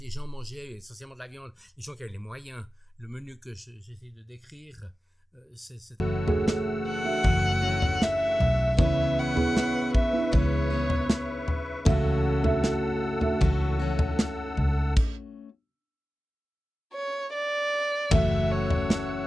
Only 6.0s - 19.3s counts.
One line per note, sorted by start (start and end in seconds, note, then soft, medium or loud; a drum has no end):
6.00 7.20 F#1 medium
6.00 7.23 F#2 medium
6.00 7.24 C#3 medium
6.00 7.23 E3 medium
6.00 6.24 A3 medium
6.00 7.23 A3 medium
6.00 8.76 A3 medium
6.00 7.25 C#4 medium
6.00 6.24 F#4 medium
6.00 7.25 F#4 medium
6.00 6.24 E5 medium
6.00 8.74 F#5 medium
6.00 8.76 E6 medium
6.27 7.01 A3 medium
6.27 7.01 F#4 medium
6.27 7.01 G#4 medium
6.27 floor tom medium
6.48 snare loud
6.86 8.04 F#5 loud
7.04 8.51 A3 medium
7.04 8.51 F#4 medium
7.04 8.52 E5 medium
7.23 8.36 F#1 medium
7.23 7.62 E3 medium
7.23 7.63 A3 medium
7.23 7.62 C#4 medium
7.23 7.61 F#4 medium
7.23 kick medium
7.23 floor tom medium
7.62 8.78 E3 soft
7.62 8.79 A3 soft
7.62 8.81 C#4 soft
7.62 8.78 F#4 soft
7.82 floor tom medium
8.02 8.79 E5 loud
8.02 snare medium
8.40 8.78 B1 medium
8.40 floor tom medium
8.77 10.29 C#2 medium
8.77 10.32 C#3 medium
8.77 9.90 C#3 medium
8.77 10.31 E3 medium
8.77 9.33 B3 medium
8.77 10.32 B3 medium
8.77 10.34 C#4 medium
8.77 9.33 E4 medium
8.77 11.84 B4 medium
8.77 9.34 C#5 medium
8.77 11.84 E5 medium
8.77 9.20 E5 loud
8.77 11.84 C#6 medium
8.77 kick medium
8.77 floor tom loud
8.82 10.34 G#4 medium
9.18 9.95 F#5 medium
9.35 10.09 B3 medium
9.35 10.10 E4 medium
9.35 10.10 G#4 medium
9.35 floor tom medium
9.57 snare medium
9.95 10.35 E5 medium
9.95 kick medium
10.13 11.60 B3 medium
10.13 11.60 E4 medium
10.13 11.60 E5 medium
10.32 11.83 C#2 medium
10.32 10.71 E3 medium
10.32 10.71 B3 medium
10.32 10.71 C#4 medium
10.32 10.69 G#4 medium
10.32 11.48 C#5 medium
10.32 kick medium
10.32 floor tom medium
10.70 11.87 B3 soft
10.70 11.88 C#4 soft
10.70 11.86 G#4 soft
10.90 floor tom medium
11.10 snare loud
11.48 floor tom medium
11.85 13.38 C#2 medium
11.85 13.41 C#3 medium
11.85 12.99 C#3 medium
11.85 13.39 E3 medium
11.85 12.41 A3 medium
11.85 13.41 A3 medium
11.85 13.42 C#4 medium
11.85 12.42 F#4 medium
11.85 14.94 A4 medium
11.85 12.42 E5 loud
11.85 14.94 F#5 medium
11.85 14.94 E6 medium
11.85 kick loud
11.85 floor tom loud
11.90 13.43 F#4 medium
12.43 13.18 A3 medium
12.43 13.18 F#4 medium
12.43 13.19 E5 medium
12.43 floor tom medium
12.64 snare medium
13.21 14.69 A3 medium
13.21 14.70 F#4 medium
13.21 14.70 E5 medium
13.21 floor tom soft
13.40 14.54 C#2 medium
13.40 13.80 E3 medium
13.40 13.81 A3 medium
13.40 13.80 C#4 medium
13.40 13.78 F#4 medium
13.40 kick medium
13.40 floor tom medium
13.79 15.48 A3 soft
13.79 15.48 C#4 medium
13.79 15.48 F#4 medium
13.99 floor tom medium
14.19 snare loud
14.57 14.94 C#2 medium
14.57 floor tom medium
14.96 kick medium
14.96 crash medium
16.93 17.30 C#5 medium
17.33 18.14 D5 loud
18.11 19.27 F#1 loud
18.11 19.27 F#2 medium
18.11 19.27 C#3 medium
18.11 19.27 E3 medium
18.11 19.27 A3 medium
18.11 19.27 C#4 medium
18.11 19.27 F#4 medium
18.11 19.26 F#4 medium
18.11 18.52 E5 medium
18.11 19.27 E5 medium
18.11 19.27 F#5 medium
18.11 19.27 E6 medium
18.11 kick loud
18.11 floor tom loud
18.11 crash medium
18.51 19.27 C#5 medium
18.70 floor tom medium
18.90 snare loud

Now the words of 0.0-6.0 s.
les gens mangeaient essentiellement de la viande. Les gens qui avaient les moyens. Le menu que j'essaie de décrire, euh, c'est